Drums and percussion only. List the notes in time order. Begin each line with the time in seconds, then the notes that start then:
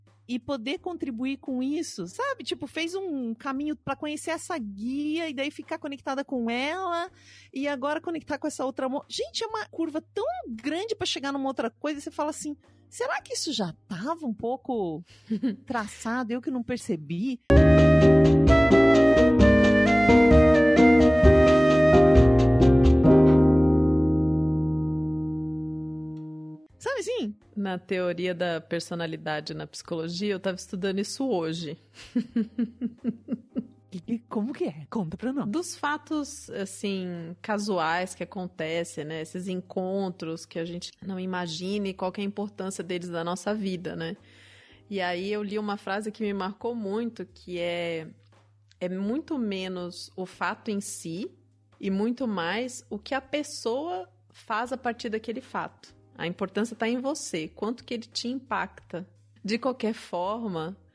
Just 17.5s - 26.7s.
17.56 kick, snare
17.78 cross-stick, snare
18.01 snare
18.24 kick, snare
18.47 kick, cross-stick, snare
18.71 snare
18.94 snare
19.16 kick, snare
19.39 kick, cross-stick, snare
19.63 snare
19.86 snare
20.08 kick, cross-stick, snare
20.31 kick, snare
20.54 snare
20.76 cross-stick, snare
21.00 kick, snare
21.23 kick, snare
21.47 cross-stick, snare
21.70 snare
21.92 kick, snare
22.15 kick, cross-stick, snare
22.38 snare
22.61 snare
22.84 kick, snare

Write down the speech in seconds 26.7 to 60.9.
Sabe assim? Na teoria da personalidade na psicologia, eu estava estudando isso hoje. E como que é? Conta pra nós. Dos fatos, assim, casuais que acontecem, né? Esses encontros que a gente não imagine qual é a importância deles na nossa vida, né? E aí eu li uma frase que me marcou muito, que é é muito menos o fato em si e muito mais o que a pessoa faz a partir daquele fato. A importância está em você, quanto que ele te impacta. De qualquer forma,